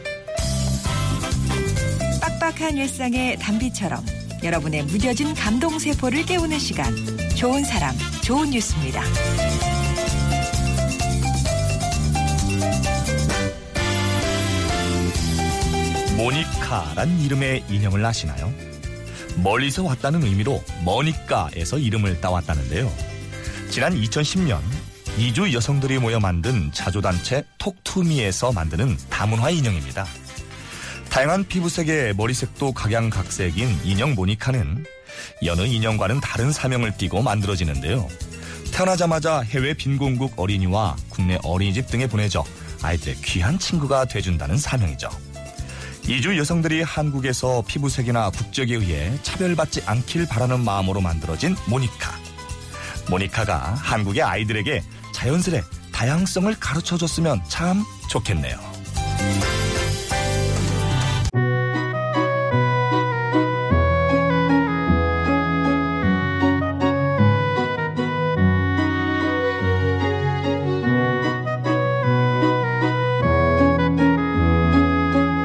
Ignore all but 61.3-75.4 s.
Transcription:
X:1
M:3/4
L:1/8
Q:1/4=152
K:B
V:1 name="Violin section"
z2 b2 b2 | z2 b2 b2 | z2 g2 g2 | z2 g2 g2 |
z2 a2 a2 | z2 b2 b2 | z2 b2 b2 | z2 a2 a2 |
z2 b2 b2 | z2 b2 b2 | z2 g2 g2 | z2 g2 g2 |]
V:2 name="Oboe"
F3 d c2 | B3 A B2 | c3 B A G- | G6 |
F3 d c2 | B3 A B2 | F6- | F4 z2 |
F3 d c2 | B3 A B2 | c3 B A G- | G6 |]
V:3 name="Violin section"
z2 F2 F2 | z2 F2 F2 | z2 C2 C2 | z2 C2 C2 |
z2 F2 F2 | z2 F2 F2 | z2 D3 B | A2 G3 F |
z2 F2 F2 | z2 F2 F2 | z2 C2 C2 | z2 C2 C2 |]
V:4 name="Viola section"
z2 D2 D2 | z2 D2 D2 | z2 C2 C2 | z2 C2 C2 |
z2 C2 C2 | z2 B,2 B,2 | z2 D2 D2 | z2 C2 C2 |
z2 D2 D2 | z2 D2 D2 | z2 C2 C2 | z2 C2 C2 |]
V:5 name="Harp" clef=bass
B,, F, F F, d F, | B,, B, F F, d F, | E,, E, C E,2 E, | E,, G, C E, c E, |
F,, C, F C,2 C, | G,, D, F D, B D, | F,, F, F F, B F, | F,, C, F C, A C, |
B,, F, F F, B F, | B,, D F F, B F, | E,, E, C E, G E, | E,, C E, C G E, |]
V:6 name="Cello section" clef=bass
B,,2 z4 | B,,2 z4 | E,,2 z4 | E,,2 z4 |
F,,2 z4 | G,,2 z4 | F,,2 z4 | F,,2 z4 |
B,,2 z4 | B,,2 z4 | E,,2 z4 | E,,2 z4 |]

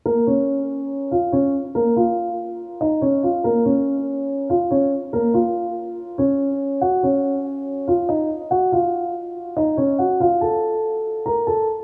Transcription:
X:1
M:4/4
L:1/8
Q:1/4=142
K:Bbm
V:1 name="Grand piano"
[B,B] [Dd]4 [Ff] [Dd] z | [B,B] [Ff]4 [Ee] [Dd] [Ff] | [B,B] [Dd]4 [Ff] [Dd] z | [B,B] [Ff]4 [Dd]3 |
[Gg] [Dd]4 [Ff] [Ee] z | [Gg] [Ff]4 [Ee] [Dd] [Gg] | [Ff] [=A=a]4 [Bb] [Aa] z |]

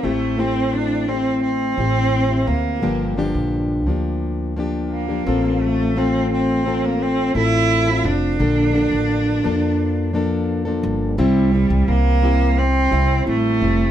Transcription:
X:1
M:4/4
L:1/16
Q:1/4=86
K:Cmix
V:1 name="Cello"
A,2 C2 D2 C2 C6 B,2- | B,2 z8 z2 B,4 | A,2 C2 C3 B, C2 E4 D2- | D12 z4 |
G,4 B,4 C4 A,4 |]
V:2 name="Steel-string acoustic guitar"
[A,CEG]2 [A,CEG]4 [A,CEG]4 [A,CEG]3 [CEG]3 | [G,,D,F,B,DG]2 [G,,D,F,B,DG]4 [F,B,DG]4 [F,B,DG]3 [F,B,DG] [CFA]2- | [CFA]2 [A,CFA]4 [A,CFA]4 [A,CA]3 [CFA]3 | [B,,D,F,B,DA]2 [D,F,B,DA]4 [F,B,DA]4 [F,B,DA]3 [F,B,DA]3 |
[C,G,CEG]2 [G,CEG]4 [G,CEG]4 [G,CEG]2 [G,CEG]2 [G,CEG]2 |]
V:3 name="Upright bass" clef=bass
A,,,8- A,,,2 A,,,4 D,,2 | G,,,3 B,,,3 D,,8 A,,,2- | A,,,8- A,,,2 A,,,4 F,,,2 | B,,,3 A,,,3 F,,8 G,,,2 |
C,,3 C,, C,,6 C,,2 A,,,2 F,,,2 |]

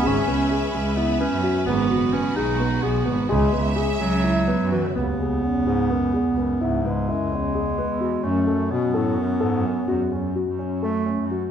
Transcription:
X:1
M:7/8
L:1/16
Q:1/4=128
K:C#m
V:1 name="String section"
[CBe]12- [CBe]2 | [G,F]12- [G,F]2 | [Ce]12- [Ce]2 | z12 z2 |
z12 z2 | z12 z2 | z12 z2 |]
V:2 name="Grand piano"
G2 B,2 G2 G,2 E2 B,2 F2 | B,2 F2 B,2 G2 B,2 G2 B,2 | G2 B,2 G2 G,2 E2 B,2 F2 | B,2 G2 C2 G2 B,2 G2 B,2 |
E2 B,2 E2 C2 G2 B,2 F2 | C2 A2 C2 A2 C2 A2 C2 | F2 C2 F2 C2 A2 C2 F2 |]
V:3 name="Clarinet"
C8 B,2 C4 | B,4 C2 D4 B,4 | G,4 z2 F,6 E,2 | B,12- B,2- |
B,2 G,12 | A,4 B,8- B,2- | B,6 z2 A,4 z2 |]
V:4 name="Bass clarinet" clef=bass
C6 z8 | z12 z2 | z12 z2 | D,,4 E,,2 G,,2 F,,2 E,,2 F,,2 |
G,,4 F,,2 E,,6 z2 | F,,4 B,,2 A,,2 F,,2 G,,2 F,,2 | E,,4 z8 z2 |]
V:5 name="Double bass" clef=bass
G,,,2 C,,4 C,,4- C,, F,,2 z | G,,, z F,,,4 B,,,4 B,,,2 G,,, z | C,,2 C,,4 C,,4- C,, F,,2 z | C,, z C,,3 C,,6 C,,3 |
C,, z C,,3 C,,6 E,,3 | F,, z F,,3 F,,6 F,,3 | F,, z F,,3 F,,6 F,,3 |]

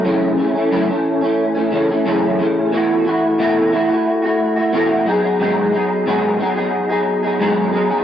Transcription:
X:1
M:4/4
L:1/16
Q:1/4=90
K:Bmix
V:1 name="Clean electric guitar"
[F,,C,E,A,C]2 [C,E,A,C] [E,A,C] [F,,C,E,A,C] [E,A,C]2 [E,A,C]2 [E,A,C] [C,E,A,C] [E,A,C] [F,,C,E,A,C]2 [C,E,A,C]2 | [B,,E,A,EF]2 [E,A,EF]2 [B,,E,A,EF]2 [E,A,EF] [A,EF]2 [A,EF]2 [A,EF] [B,,E,A,EF]2 [F,B,DG] [F,B,DG] | [G,,D,F,B,DG]2 [F,B,DG]2 [G,,D,F,B,DG]2 [F,B,DG] [F,B,DG]2 [F,B,DG]2 [F,B,DG] [G,,D,F,B,DG]2 [F,B,DG] [F,B,DG] |]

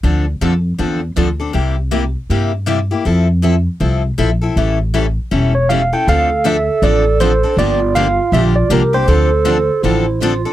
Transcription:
X:1
M:4/4
L:1/16
Q:"Swing" 1/4=159
K:Dm
V:1 name="Tine electric piano"
z16 | z16 | z16 | z8 z2 ^c2 f2 g2 |
f4 e4 d4 c4 | d4 f4 e2 d2 B2 c2- | c12- c2 z2 |]
V:2 name="Clarinet"
z16 | z16 | z16 | z16 |
A16 | F12 G4 | A8 E4 F4 |]
V:3 name="Steel-string acoustic guitar"
[D,F,CDA]2 z2 [D,F,CDA] z3 [D,F,CDA]2 z2 [D,F,CDA] z [CDA]2 | [C,G,B,EG]2 z2 [C,G,B,EG] z3 [C,G,B,EG]2 z2 [C,G,B,EG] z [B,EG]2 | [F,CEA]2 z2 [F,CEA] z3 [F,CEA]2 z2 [F,CEA] z [CEA]2 | [E,G,^CEA]2 z2 [E,G,CEA] z3 [E,G,CEA]2 z2 [E,G,CEA] z [CEA]2 |
[D,F,CDA]2 z2 [D,F,CDA] z3 [D,F,CDA]2 z2 [D,F,CDA] z [CDA]2 | [D,F,B,DG]2 z2 [D,F,B,DG] z3 [D,F,B,DG]2 z2 [D,F,B,DG] z [B,DG]2 | [D,F,CDA]2 z2 [D,F,CDA] z3 [D,F,CDA]2 z2 [D,F,CDA] z [CDA]2 |]
V:4 name="Steel-string acoustic guitar"
[D,F,CDA]2 z2 [D,F,CDA] z3 [D,F,CDA]2 z2 [D,F,CDA] z3 | [C,G,B,EG]2 z2 [C,G,B,EG] z3 [C,G,B,EG]2 z2 [C,G,B,EG] z3 | [F,CEA]2 z2 [F,CEA] z3 [F,CEA]2 z2 [F,CEA] z3 | [E,G,^CEA]2 z2 [E,G,CEA] z3 [E,G,CEA]2 z2 [E,G,CEA] z3 |
[D,F,CDA]2 z2 [D,F,CDA] z3 [D,F,CDA]2 z2 [D,F,CDA] z3 | [D,F,B,DG]2 z2 [D,F,B,DG] z3 [D,F,B,DG]2 z2 [D,F,B,DG] z3 | [D,F,CDA]2 z2 [D,F,CDA] z3 [D,F,CDA]2 z2 [D,F,CDA] z3 |]
V:5 name="Upright bass" clef=bass
D,,4 F,,4 E,,4 D,,4 | C,,8 G,,8 | F,,8 C,,4 B,,,4 | A,,,8 E,,,8 |
D,,8 A,,,8 | G,,,8 B,,,4 C,,4 | D,,8 A,,,8 |]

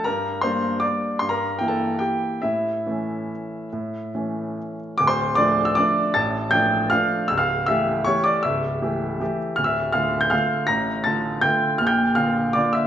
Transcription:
X:1
M:3/4
L:1/16
Q:1/4=156
K:Dm
V:1 name="Grand piano"
[Bb]4 [cc']4 [dd']4 | c' [Bb]3 g [Aa]3 [Gg]4 | [Ee]12- | [Ee]8- [Ee]2 z2 |
d' [cc']3 [dd']3 e' [dd']4 | [aa']4 [gg']4 [ff']4 | e' [ff']3 [ee']4 [^c^c']2 [dd']2 | [ee']8- [ee']2 z2 |
f' [ee']3 [ff']3 g' [ff']4 | [bb']4 [aa']4 [gg']4 | f' [gg']3 [ff']4 [dd']2 [ee']2 |]
V:2 name="Grand piano" clef=bass
G,,4 [G,B,D]8 | G,,4 [E,B,E]8 | A,,4 [E,A,^C]8 | A,,4 [E,A,^C]8 |
[D,,,D,,]4 [F,A,D]4 [F,A,D]4 | [A,,,A,,]4 [F,A,D]4 [F,A,D]4 | [^C,,,^C,,]4 [E,A,G]4 [E,A,G]4 | [^C,,,^C,,]4 [E,A,G]4 [E,A,G]4 |
[D,,,D,,]4 [D,A,F]4 [D,A,F]4 | [A,,,A,,]4 [D,A,F]4 [D,A,F]4 | [B,,,B,,]4 [D,B,F]4 [D,B,F]4 |]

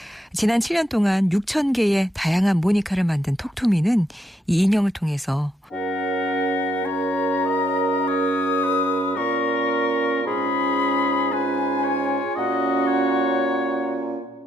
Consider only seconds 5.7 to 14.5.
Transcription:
X:1
M:4/4
L:1/16
Q:1/4=56
K:F#
V:1 name="Flute"
f4 a4 d'4 c'4 | b4 g4 f6 z2 |]
V:2 name="Oboe"
A4 c2 d2 c2 B2 A4 | G4 B2 c2 d2 c4- c z |]
V:3 name="Clarinet"
A4 A8 A4 | E4 E4 F6- F z |]
V:4 name="French horn"
C4 C8 C4 | C4 C4 C6- C z |]
V:5 name="Bassoon" clef=bass
F,,12 A,,4 | G,,8 A,,6- A,, z |]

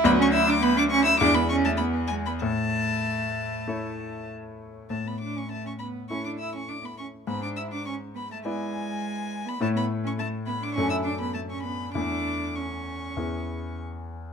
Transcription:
X:1
M:4/4
L:1/16
Q:1/4=101
K:A
V:1 name="Violin"
b c' e' d' b d' c' e' d' b c' a b2 g b | a12 z4 | a b d' c' a c' b2 c' d' e' c' d' b c'2 | b d' e' d' c'2 b a g6- g b |
a b2 c' a2 b d' c' e' d' b a c' b2 | d'4 c'8 z4 |]
V:2 name="Cello"
B, C E D B, D C E D B, C A, B,2 G, B, | A,12 z4 | A, B, D C A, C B,2 C D E C D B, C2 | B, D E D C2 B, A, G,6- G, B, |
A, B,2 C A,2 B, D C E D B, A, C B,2 | D4 C8 z4 |]
V:3 name="Grand piano"
[D,,F,Fd]8 [E,,G,Ed]8 | A,,8 [A,Ec]8 | A,,8 [A,Ec]8 | G,,8 [B,Ed]8 |
[A,,A,Ec]8 [F,,A,DA]8 | [E,,A,EA]8 [E,,B,EG]8 |]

